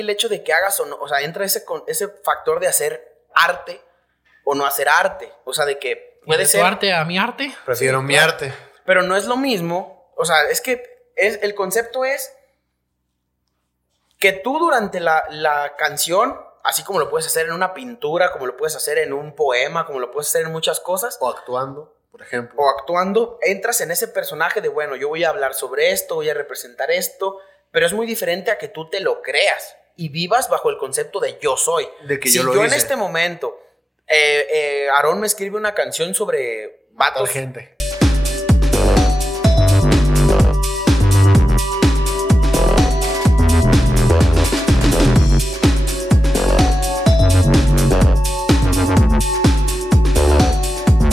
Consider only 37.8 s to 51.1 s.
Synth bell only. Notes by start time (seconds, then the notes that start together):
38.97 F#5
39.44 E5
39.57 E5
42.78 F#5
46.59 F#5
47.06 E5
47.19 E5
50.40 F#5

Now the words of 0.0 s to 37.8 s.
el hecho de que hagas o no, o sea, entra ese, con- ese factor de hacer arte o no hacer arte. O sea, de que puede de tu ser. arte a mi arte. Prefiero Sí, mi arte. Pero no es lo mismo. O sea, es que es, el concepto es que tú durante la, la canción, así como lo puedes hacer en una pintura, como lo puedes hacer en un poema, como lo puedes hacer en muchas cosas, O actuando, por ejemplo. o actuando, entras en ese personaje de, bueno, yo voy a hablar sobre esto, voy a representar esto, pero es muy diferente a que tú te lo creas y vivas bajo el concepto de yo soy. De que si yo yo, lo en hice. este momento, eh, eh, Aarón me escribe una canción sobre vatos, gente.